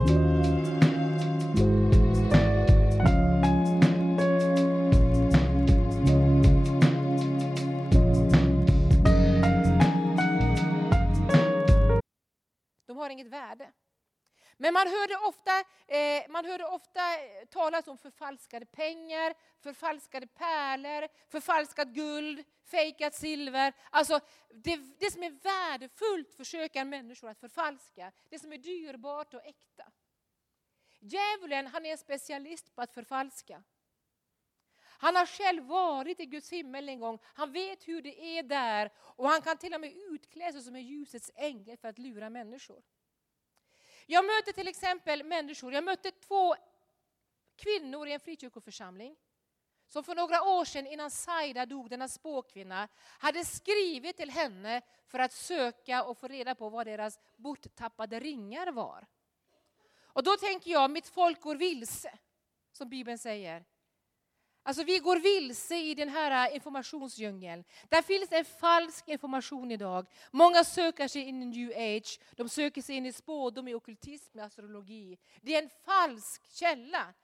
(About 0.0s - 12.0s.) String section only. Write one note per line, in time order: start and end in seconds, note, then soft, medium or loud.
0.05 1.54 D#3 medium
0.05 1.54 F#3 medium
0.05 1.54 C#4 medium
0.05 1.54 F5 medium
1.55 3.04 E3 medium
1.55 9.02 G#3 medium
1.55 3.04 F#4 medium
3.05 9.02 C#4 medium
3.05 9.02 F4 medium
9.05 12.01 D#3 medium
9.05 12.01 G#3 medium
9.05 12.01 A#3 medium
9.05 12.01 D#4 medium